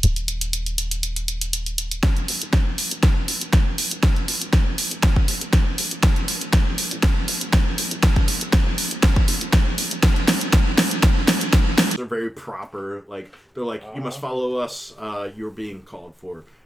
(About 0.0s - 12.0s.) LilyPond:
<<
  \new Staff \with { instrumentName = "Analog synth bass" } { \clef bass \time 4/4 \key bes \major \tempo 4 = 120 ees,,1 | r8 f,,16 f,,16 r16 f,,16 r16 f,,16 r8 f,,16 f,,16 r8 f,,16 f,,16 | r8 f,,16 f,,16 r16 f,16 r16 f,,16 r8 f,,16 f,,16 r8 ees,,16 ees,,16 | r8 bes,,16 bes,,16 r16 bes,,16 r16 bes,,16 r8 bes,,16 bes,,16 r8 bes,,16 bes,,16 |
r8 bes,,16 bes,,16 r16 bes,16 r16 bes,,16 r8 bes,,16 bes,,16 r8 f,,16 f,,16 | r8. f,,16 r8. f,,16 r8. f,,16 r8. f,,16 | }
  \new DrumStaff \with { instrumentName = "Drums" } \drummode { \time 4/4 hh16 hh16 hh16 hh16 hh16 hh16 hh16 hh16 hh16 hh16 hh16 hh16 hh16 hh16 hh16 hh16 | <hh bd sn>16 hh16 hho16 hh16 <hh bd sn>8 hho16 hh16 <hh bd sn>8 hho16 hh16 <hh bd sn>8 hho16 hh16 | <hh bd sn>16 hh16 hho16 hh16 <hh bd sn>8 hho16 hh16 <hh bd sn>16 bd16 hho16 hh16 <hh bd sn>8 hho16 hh16 | <hh bd sn>16 hh16 hho16 hh16 <hh bd sn>8 hho16 hh16 <hh bd sn>8 hho16 hh16 <hh bd sn>8 hho16 hh16 |
<hh bd sn>16 <hh bd>16 hho16 hh16 <hh bd sn>8 hho16 hh16 <hh bd sn>16 bd16 hho16 hh16 <hh bd sn>8 hho16 hh16 | <hh bd sn>16 hh16 <hho sn>16 hh16 <hh bd sn>8 <hho sn>16 hh16 <hh bd sn>8 <hho sn>16 hh16 <hh bd sn>8 <hho sn>16 hh16 | }
>>